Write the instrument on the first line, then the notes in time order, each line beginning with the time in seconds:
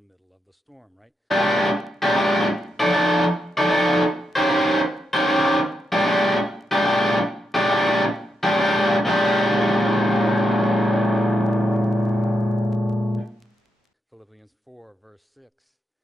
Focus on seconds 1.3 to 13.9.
overdriven electric guitar
1.37 A#2 G#3 D4 G4
2.02 A#2 G#3 D4 G4
2.15 A#2 G#3 D4 G4
2.80 F3 D#4 A4 D5
2.93 F3 D#4 A4 D5
3.57 F3 D#4 A4 D5
3.70 F3 D#4 A4 D5
4.36 D#3 C#4 G4 C5
4.49 D#3 C#4 G4 C5
5.13 D#3 C#4 G4 C5
5.26 D#3 C#4 G4 C5
5.92 A#2 G#3 D4 G4
6.05 A#2 G#3 D4 G4
6.71 A#2 G#3 D4 G4
6.85 A#2 G#3 D4 G4
7.54 A#2 G#3 D4 G4
7.69 A#2 G#3 D4 G4
8.43 A#2 G#3 D4 G4
8.58 A#2 G#3 D4 G4
9.05 A#2 G#3 D4 G4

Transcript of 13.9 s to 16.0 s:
Philippians 4, verse 6